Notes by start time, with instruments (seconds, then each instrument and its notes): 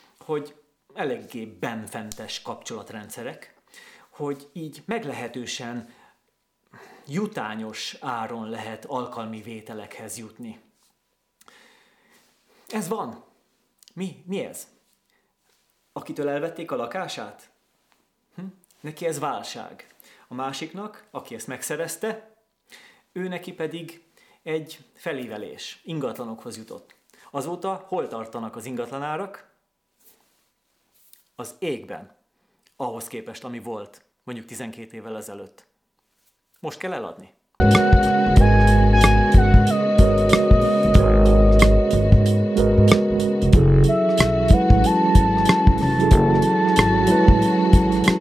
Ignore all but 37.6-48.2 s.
Already playing: string section C#3 G#3 B3 F#4, tine electric piano G#3 F#4 A#4 B4 C#5 D#5, analog synth lead F#5
37.62 upright bass G#2
37.71 muted upright bass stroke, cross-stick, closed hi-hat
37.93 upright bass G#1, kick
38.03 cross-stick, closed hi-hat
38.26 upright bass G1
38.36 upright bass G#1, tine electric piano G#3 F#4 A#4 B4, kick, closed hi-hat
38.40 tine electric piano D#5, analog synth lead G#5
38.60 cross-stick
38.67 closed hi-hat
38.93 analog synth lead G#5
39.01 cross-stick, closed hi-hat
39.32 upright bass G#1, kick, closed hi-hat
39.37 analog synth lead F#5
39.54 upright bass G#2, kick
39.67 analog synth lead D#5, closed hi-hat
39.98 upright bass G#1, tine electric piano G#3 F#4 A#4 B4, kick, closed hi-hat
40.02 tine electric piano C#5
40.18 closed hi-hat
40.29 muted upright bass stroke, cross-stick, closed hi-hat
40.51 upright bass A#1, kick
40.61 open hi-hat
40.83 upright bass G1, closed hi-hat
40.94 upright bass G#1, tine electric piano G#3 F#4 A#4 B4, kick, closed hi-hat
40.99 tine electric piano C#5
41.26 closed hi-hat
41.51 cross-stick
41.59 cross-stick, closed hi-hat
41.91 upright bass G#1, closed hi-hat
42.12 upright bass G#2, kick
42.26 closed hi-hat
42.56 upright bass G#1, tine electric piano G#3 F#4 A#4 B4, closed hi-hat
42.60 tine electric piano D#5
42.78 upright bass G#2
42.88 muted upright bass stroke, cross-stick, closed hi-hat
43.10 upright bass G#1
43.20 closed hi-hat
43.42 upright bass F1, closed hi-hat
43.53 upright bass F#1, string section E3 F#3 C#4 F#4, tine electric piano F#3 E4 G#4, kick, closed hi-hat
43.57 tine electric piano A4
43.84 closed hi-hat
43.88 analog synth lead E5
44.09 cross-stick
44.18 upright bass B1, cross-stick, closed hi-hat
44.48 tine electric piano F#3 E4, kick, closed hi-hat
44.53 tine electric piano G#3 B4, analog synth lead F#5
44.70 upright bass A1, kick
44.84 analog synth lead A5, closed hi-hat
45.15 upright bass G#1, kick, closed hi-hat
45.37 cross-stick
45.45 cross-stick, closed hi-hat
45.67 upright bass A1, kick
45.78 upright bass F1, cross-stick, open hi-hat
45.82 analog synth lead A5
45.99 tine electric piano F#3 E4 G#4, closed hi-hat
46.03 tine electric piano A4
46.11 upright bass F#1, tine electric piano F#3 E4 F#4, string section F#4, kick, closed hi-hat
46.15 tine electric piano A4
46.34 cross-stick
46.42 closed hi-hat
46.67 cross-stick
46.76 upright bass G#1, cross-stick, closed hi-hat
47.07 tine electric piano F#3 G#3 E4, closed hi-hat
47.12 tine electric piano B4
47.28 upright bass A1, kick
47.42 closed hi-hat
47.73 upright bass G#1, kick, closed hi-hat
47.92 cross-stick, closed hi-hat
48.04 muted upright bass stroke, cross-stick, closed hi-hat